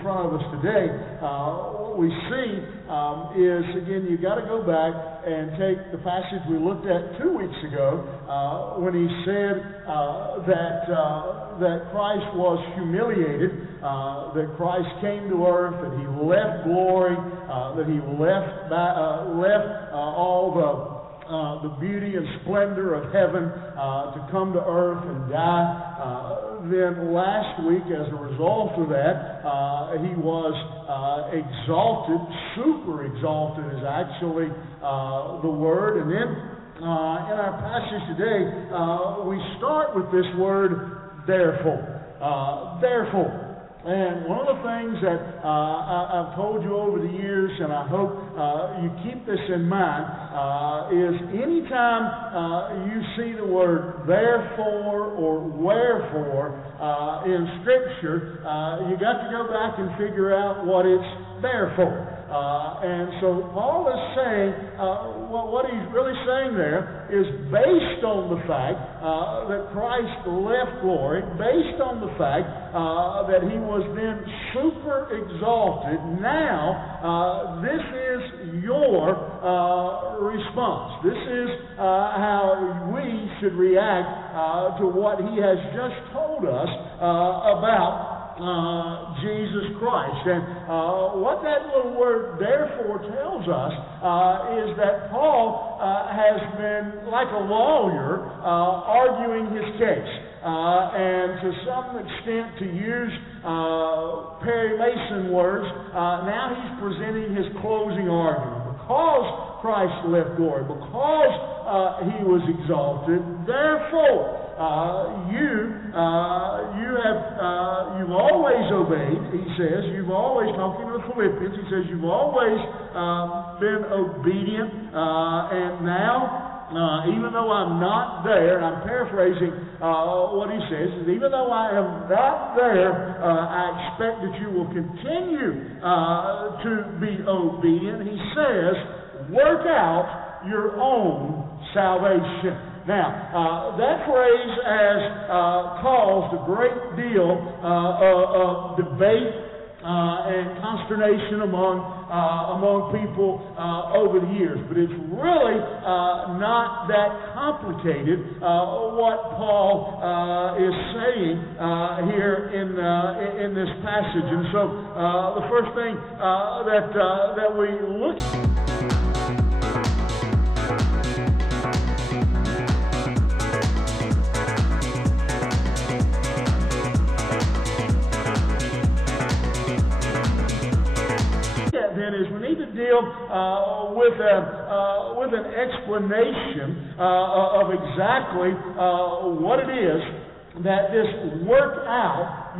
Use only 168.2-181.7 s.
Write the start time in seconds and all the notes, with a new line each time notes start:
Already playing: A3 B3 D4 F#4 C#5 F#5
168.20 B2, muted clean electric guitar stroke, open hi-hat
168.33 B2, cross-stick, closed hi-hat
168.44 B1, kick, closed hi-hat
168.56 A3 B3 C#4 D4 G#5, closed hi-hat
168.67 B2 D4 A4 C#5, open hi-hat
168.80 B2, closed hi-hat
168.91 B1 A3 B3 C#4 D4 F#4, kick, clap, closed hi-hat
169.04 D4 A4 C#5, closed hi-hat
169.14 B2 A3 B3 C#4 D4 F#4, open hi-hat
169.28 B2, closed hi-hat
169.38 A1, kick, closed hi-hat
169.51 C#4 G#4 B4, closed hi-hat
169.62 A2 A3 B3 C#4 E4 G#4, open hi-hat
169.74 A2 A3 B3 C#4 E4 G#4, closed hi-hat
169.85 A1, kick, clap, closed hi-hat
169.98 A3 B3 C#4 E4, muted clean electric guitar stroke, cross-stick, closed hi-hat
170.09 A2, muted clean electric guitar stroke, open hi-hat
170.22 A2, cross-stick
170.33 A1, kick, closed hi-hat
170.46 closed hi-hat
170.56 A2 A3 B3 C#4 E4 G#4 B4, open hi-hat
170.69 A2 A3 B3 C#4 E4 G#4, closed hi-hat
170.79 A1, kick, clap, closed hi-hat
170.93 A3 B3 C#4 E4 G#4 B4, closed hi-hat
171.03 B2 D4 A4 C#5, open hi-hat
171.17 B2, closed hi-hat
171.27 B1, kick, closed hi-hat
171.40 D4 A4 C#5, cross-stick, closed hi-hat
171.51 B2 A3 B3 C#4 D4 F#4, open hi-hat
171.63 B2 A3 B3 C#4 D4 F#4
171.74 B1, kick, clap, closed hi-hat
171.87 A3 B3 D4 F#4 C#5, muted clean electric guitar stroke, cross-stick, closed hi-hat
171.98 B2, muted clean electric guitar stroke, open hi-hat
172.11 B2, cross-stick
172.22 B1, kick, closed hi-hat
172.34 A3 B3 C#4 D4 G#5, closed hi-hat
172.45 B2 D4 A4 C#5, open hi-hat
172.58 B2, closed hi-hat
172.68 B1 A3 B3 C#4 D4 F#4, kick, clap, closed hi-hat
172.82 D4 A4 C#5, closed hi-hat
172.92 B2 A3 B3 C#4 D4 F#4, open hi-hat
173.06 B2
173.16 A1 B3 C#5, kick, closed hi-hat, shaker
173.29 C#4 G#4 B4, closed hi-hat, shaker
173.39 A2 A3 B3 C#4 E4 G#4, open hi-hat, shaker
173.52 A2 A3 B3 C#4 E4 G#4, closed hi-hat, shaker
173.63 A1, kick, clap, closed hi-hat, shaker
173.75 A3 B3 C#4 E4, muted clean electric guitar stroke, cross-stick, closed hi-hat, shaker
173.87 A2, muted clean electric guitar stroke, open hi-hat, shaker
174.00 A2, cross-stick, closed hi-hat, shaker
174.11 A1, kick, closed hi-hat, shaker
174.24 closed hi-hat, shaker
174.34 A2 A3 B3 C#4 E4 G#4 B4, open hi-hat, shaker
174.47 A2 A3 B3 C#4 E4 G#4, closed hi-hat, shaker
174.58 A1, kick, clap, closed hi-hat, shaker
174.70 A3 B3 C#4 E4 G#4 B4, closed hi-hat, shaker
174.81 B2 D4 A4 C#5, open hi-hat, shaker
174.95 B2, closed hi-hat, shaker
175.05 B1, kick, closed hi-hat, shaker
175.18 D4 A4 C#5, closed hi-hat, shaker
175.28 B2 A3 B3 C#4 D4 F#4, open hi-hat, shaker
175.41 B2 A3 B3 C#4 D4 F#4, closed hi-hat, shaker
175.52 B1, kick, clap, closed hi-hat, shaker
175.65 A3 B3 D4 F#4 C#5, muted clean electric guitar stroke, cross-stick, closed hi-hat, shaker
175.76 B2, muted clean electric guitar stroke, open hi-hat, shaker
175.89 B2, cross-stick, shaker
176.00 B1, kick, closed hi-hat, shaker
176.12 A3 B3 C#4 D4 G#5, closed hi-hat, shaker
176.23 B2 D4 A4 C#5, open hi-hat, shaker
176.36 B2, closed hi-hat, shaker
176.47 B1 A3 B3 C#4 D4 F#4, kick, clap, closed hi-hat, shaker
176.60 D4 A4 C#5, closed hi-hat, shaker
176.70 B2 A3 B3 C#4 D4 F#4, open hi-hat, shaker
176.84 B2, closed hi-hat, shaker
176.94 A1, kick, closed hi-hat, shaker
177.07 C#4 G#4 B4, closed hi-hat, shaker
177.17 A2 A3 B3 C#4 E4 G#4, open hi-hat, shaker
177.31 A2 A3 B3 C#4 E4 G#4, closed hi-hat, shaker
177.41 A1, kick, clap, closed hi-hat, shaker
177.54 A3 B3 C#4 E4, muted clean electric guitar stroke, cross-stick, closed hi-hat, shaker
177.65 A2, muted clean electric guitar stroke, open hi-hat, shaker
177.78 A2, cross-stick, shaker
177.89 A1, kick, closed hi-hat, shaker
178.02 closed hi-hat, shaker
178.12 A2 A3 B3 C#4 E4 G#4 B4, open hi-hat, shaker
178.25 A2 A3 B3 C#4 E4 G#4, closed hi-hat, shaker
178.36 A1, kick, clap, closed hi-hat, shaker
178.49 A3 B3 C#4 E4 G#4 B4, closed hi-hat, shaker
178.59 B2 D4 A4 C#5, open hi-hat, shaker
178.73 B2, shaker
178.83 B1, kick, closed hi-hat, shaker
178.96 D4 A4 C#5, closed hi-hat, shaker
179.06 B2 A3 B3 C#4 D4 F#4, open hi-hat, shaker
179.19 B2 A3 B3 C#4 D4 F#4, closed hi-hat, shaker
179.30 B1, kick, clap, closed hi-hat, shaker
179.43 A3 B3 D4 F#4 C#5, muted clean electric guitar stroke, cross-stick, closed hi-hat, shaker
179.54 B2, muted clean electric guitar stroke, open hi-hat, shaker
179.67 B2, cross-stick, shaker
179.78 B1, kick, closed hi-hat, swell, shaker
179.90 A3 B3 C#4 D4 G#4, closed hi-hat, shaker
180.01 B2 D4 A4 C#5, open hi-hat, shaker
180.14 B2 A3 B3 C#4 D4 E4, closed hi-hat, shaker
180.24 B1, kick, clap, closed hi-hat, shaker
180.38 A3 B3 C#4 D4 A4 C#5, closed hi-hat, shaker
180.49 B2, open hi-hat, shaker
180.62 B2, closed hi-hat, shaker
180.72 A1 B3 B4, kick, closed hi-hat, shaker
180.85 C#4 G#4 B4, closed hi-hat, shaker
180.96 A2 A3 B3 C#4 E4 G#4, open hi-hat, shaker
181.09 A2 A3 B3 C#4 E4 G#4, shaker
181.19 A1, kick, clap, closed hi-hat, shaker
181.32 A3 B3 C#4 E4, muted clean electric guitar stroke, cross-stick, closed hi-hat, shaker
181.43 A2, muted clean electric guitar stroke, open hi-hat, shaker
181.56 A2, cross-stick, shaker
181.67 A1, kick, closed hi-hat, shaker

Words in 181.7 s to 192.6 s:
at then is we need to deal with, a, with an explanation of exactly what it is that this work out